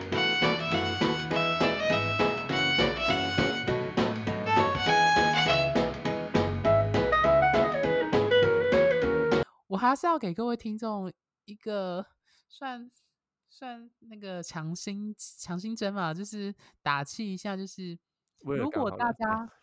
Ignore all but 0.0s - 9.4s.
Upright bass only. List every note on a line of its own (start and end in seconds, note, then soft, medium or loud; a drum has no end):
0.00 0.11 F#2 medium
0.12 0.40 B2 medium
0.41 0.70 E2 medium
0.70 1.00 F#2 medium
1.01 1.30 D#2 medium
1.30 1.59 E2 medium
1.60 1.89 E1 medium
1.90 2.19 G#1 medium
2.20 2.48 E1 medium
2.49 2.78 F#1 medium
2.78 3.07 A#1 medium
3.08 3.37 F#2 medium
3.37 3.66 A#2 medium
3.67 3.84 B2 medium
3.86 muted upright bass stroke soft
3.97 4.26 A2 medium
4.27 4.56 G#2 medium
4.57 4.85 F#2 medium
4.86 5.15 E2 medium
5.16 5.45 D#2 medium
5.45 5.74 C#2 medium
5.75 5.92 B1 loud
5.94 muted upright bass stroke soft
6.05 6.34 E1 medium
6.35 6.64 F#1 loud
6.64 6.93 G#1 medium
6.94 7.23 B1 medium
7.24 7.52 C#2 medium
7.54 7.82 D#2 medium
7.83 8.00 E2 medium
8.01 muted upright bass stroke soft
8.12 8.41 G#2 medium
8.42 8.71 F#2 medium
8.72 9.01 E2 medium
9.02 9.31 D#2 medium
9.32 9.43 C#2 medium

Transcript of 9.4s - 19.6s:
我还是要给各位听众一个算算那个强心强心针嘛，就是打气一下，就是如果大家